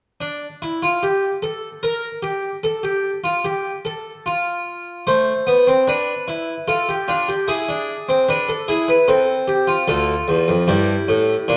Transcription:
harpsichord
0.21 D4
0.62 E4
0.83 F4
1.03 G4
1.43 A4
1.83 A#4
2.23 G4
2.64 A4
2.83 G4
3.24 F4
3.45 G4
3.85 A4
4.26 F4
5.07 A3 C5
5.47 B3
5.67 C4
5.88 D4 B4
6.28 E4
6.68 F4 A4
6.89 G4
7.08 D4 F4
7.28 G4
7.48 E4 G#4
7.69 D4
8.09 C4
8.29 D4 B4
8.49 A4
8.68 E4 G#4
8.88 B4
9.08 C4 A4
9.48 G4
9.67 F4
9.88 D2 F4 A4
10.28 E2
10.48 F2
10.68 G2 E4 G4
11.08 A2
11.48 A#2 D4

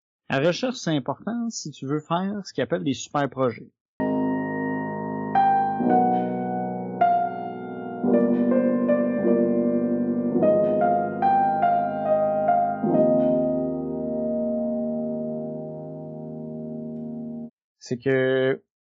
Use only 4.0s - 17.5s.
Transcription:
grand piano
Already playing: G#1 G#3 C4 D#4 A#4 A#5
5.35 G5
5.79 B1 F#3
5.84 B3 D#4
5.89 A#4 F#5
7.01 F5
8.03 G1 G3
8.08 A#3 F4
8.13 A#4 D5
8.51 C5
8.88 D5
9.17 G1 G3
9.22 A#3 F4
9.27 A#4 D5
10.31 G#1 F3
10.36 B3 D#4
10.42 G#4 D#5
10.81 F5
11.22 G5
11.62 F5
12.05 D#5
12.48 F5
12.83 D#2 F3
12.88 C4 D#4
12.93 G4 D#5

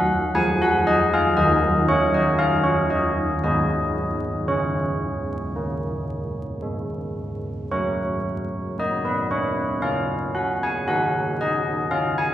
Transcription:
church bells
Already playing: F#3 A#4 F#5
0.35 F3 G#5
0.62 F#5
0.87 D#5
1.14 F5
1.37 D#3 A#4 D#5
1.88 C#5
2.14 D#5
2.39 D#4 F5
2.64 C#5
2.90 D#5
3.44 G#3 B4 D#5
4.48 C#4 G#4 C#5
5.56 A#3
6.63 G#3
7.71 F#3 A#4 C#5
8.79 A#3 D#5
9.05 B4
9.31 C#5
9.82 C#4 F5
10.35 F#5
10.63 G#5
10.88 D#4 A#4 F#5
11.41 D#5
11.91 C#4 F5
12.18 G#5

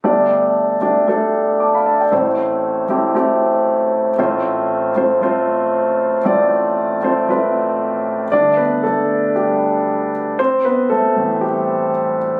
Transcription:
upright piano
0.04 G1 G2 A3 D4 G4 D5
0.81 A3 D4 G4 D5
1.08 A3 D4 G4 A4
1.60 A5 D6
1.75 F5 B5
1.86 E5 A5
2.01 D5 G5
2.12 A1 A2 A3 C4 E4 C5
2.88 A3 C4 E4 G4
3.15 A3 C4 E4 G4
4.18 A1 A2 A3 C4 F4 C5
4.96 A3 C4 F4 C5
5.21 A3 C4 F4 C5
6.25 A1 A2 A3 C4 F4 D5
7.03 A3 C4 F4 C5
7.29 A3 C4 F4 B4
8.32 G2 D3 A3 D4 D5
8.57 B3 B4
8.83 A3 A4
9.36 G3 G4
10.39 C4 C5
10.65 B3 B4
10.90 A3 A4
11.16 A2 E3 C4
11.41 G3 G4

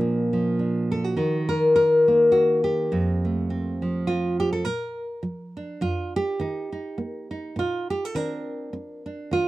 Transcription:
nylon-string guitar
Already playing: A#2 F3 D4
0.01 A#3
0.33 F3
0.59 D4
0.92 A4
1.04 F#4
1.17 D#3 D#4
1.49 A#4
1.76 A#4
2.08 A#3
2.32 F#4
2.64 G4
2.92 F2 C4
3.25 A3
3.50 C4
3.82 F3
4.07 C4 F4
4.40 G4
4.53 A4
4.65 A#2 A#4
5.23 F3
5.57 D4
5.81 F2 F4
6.16 G4
6.40 D#3 D#4
6.72 D#4
6.98 A#3
7.31 D#4
7.56 A#2 F4
7.90 G4
8.05 A4
8.15 D#3 C4 D4 A#4
8.73 C4
9.06 D4
9.31 D#3 F4

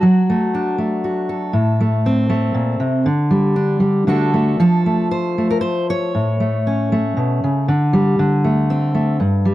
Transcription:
steel-string acoustic guitar
Already playing: F#4
0.03 F#3
0.30 A3
0.55 D4
0.78 A3
1.04 F#4
1.29 A4
1.53 A2
1.81 A3
2.06 C4
2.30 A3
2.54 A#2
2.80 C3
3.06 D3
3.31 G3
3.56 D4
3.80 G3
4.07 D3 A3 D4 F#4 A4
4.34 A3
4.60 F3 A4
4.86 A3
5.11 C5
5.38 A3
5.51 A#4
5.61 C5
5.90 C#5
6.15 A2
6.40 A3
6.67 C#4
6.92 A3
7.17 B2
7.44 C#3
7.68 D3
7.93 G3
8.19 D3
8.44 A3
8.70 C4
8.95 A3
9.20 G2
9.45 G3

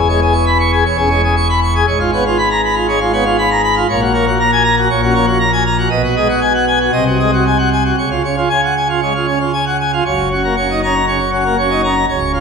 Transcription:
pipe organ
Already playing: E1 E2
0.08 G#3 C#5
0.22 G#4
0.33 C#6
0.47 B5
0.60 C#6
0.72 G#4
0.85 E1 E2 C#5
0.97 C#4 G#4
1.10 G#3 C#5
1.24 G#4
1.37 C#6
1.50 B5
1.63 C#6
1.75 G#4
1.87 G#1 G#2 C#5
2.00 F4
2.13 B3 C#5
2.27 F4
2.38 B5
2.51 A#5
2.65 B5
2.75 F4
2.88 G#3 C#5
3.00 F4
3.13 B3 C#5
3.25 F4
3.38 B5
3.51 A#5
3.64 B5
3.77 F4
3.90 A#1 A#2 C#5
4.01 F#4
4.14 A#3 C#5
4.27 F#4
4.40 A#5
4.53 G#5
4.64 A#5
4.77 F#4
4.90 A#1 A#2 C#5
5.03 C#4 F#4
5.14 A#3 C#5
5.27 F#4
5.40 A#5
5.53 G#5
5.66 A#5
5.78 F#4
5.90 B1 B2 D#5
6.04 F#4
6.16 G#3 D#5
6.29 F#4
6.41 G#5
6.55 F#5
6.67 G#5
6.80 F#4
6.92 C2 C3 D#5
7.07 F#4
7.19 G#3 D#5
7.33 F#4
7.47 G#5
7.58 F#5
7.73 G#5
7.85 F#4
7.98 C#2 C#3 C#5
8.11 F4
8.25 C#4 C#5
8.37 F4
8.50 G#5
8.64 F#5
8.77 G#5
8.89 F4
9.02 G#3 C#5
9.15 F4
9.27 C#4 C#5
9.40 F4
9.53 G#5
9.66 F#5
9.80 G#5
9.93 F4
10.05 F#1 F#2 C#5
10.31 C#4 F#4
10.44 A#3
10.56 C#4 C#5
10.71 D#4
10.83 C#4 A#5
11.08 C#3 C#5
11.32 C#4 F#4
11.46 A#3
11.58 C#4 C#5
11.71 D#4
11.83 C#4 A#5
12.09 C#1 C#2 C#5
12.34 F4

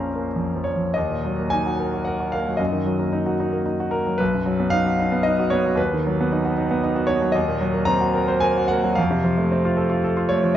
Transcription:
grand piano
Already playing: A#1 F2 F3 A#3 C#4 A#4 C5 F5 A#5 C6
0.15 A#3
0.36 F2
0.55 F3
0.64 C#5
0.76 F2
0.94 D#2 D#5
1.10 A#2
1.25 F#3
1.39 A#3
1.50 D#4 G#5
1.66 F#4
1.80 A#4
1.94 F#4
2.05 A#4 F#5
2.20 F#4
2.32 A#3 F5
2.47 F#3
2.57 F#2 D#5
2.72 D#3
2.86 F#3
2.99 A#3
3.13 D#4
3.26 F#4
3.40 D#4
3.52 A#3
3.66 D#4
3.80 F#4
3.91 A#3 A#4
4.07 F#3
4.18 B1 B4
4.33 F#2
4.46 F#3
4.60 B3
4.70 D#4 F5
4.86 F#4
4.99 D#4
5.12 B3
5.23 D#4 D#5
5.39 F#4
5.50 B3 C#5
5.66 F#3
5.75 D#2 B4
5.94 D#3
6.07 F#3
6.21 B3
6.32 D#4
6.45 F#4
6.58 D#4
6.71 B3
6.83 D#4
6.96 F#4
7.07 B3 C#5
7.22 F#3
7.32 D#2 D#5
7.48 A#2
7.61 F#3
7.73 A#3
7.85 C4 A#5
8.01 F#4
8.14 A#4
8.28 C5
8.40 A#4 G#5
8.57 F#4
8.68 A#3 F#5
8.84 F#3
8.95 F2 F5
9.11 C3
9.24 F3
9.38 A3
9.52 C4
9.65 F4
9.77 A4
9.90 F4
10.04 A4
10.17 F4
10.29 A3 C#5
10.44 F3

